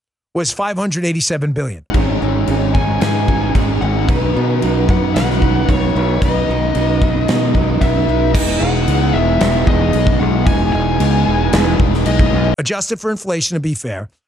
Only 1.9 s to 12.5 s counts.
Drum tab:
CC |x---x---x---x---|x---x---x---x---|x---x---x---x---|x---x---x---x---|
SD |--------o-------|--------oo------|--------o-------|--------o-------|
BD |o-----o---o-o---|o-----o---o-o---|o-----o---o-o---|o---------o--o--|

CC |x---x---x---x---|
SD |--------o--o----|
BD |o---------o--o--|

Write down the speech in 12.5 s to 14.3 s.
Adjusted for inflation, to be fair,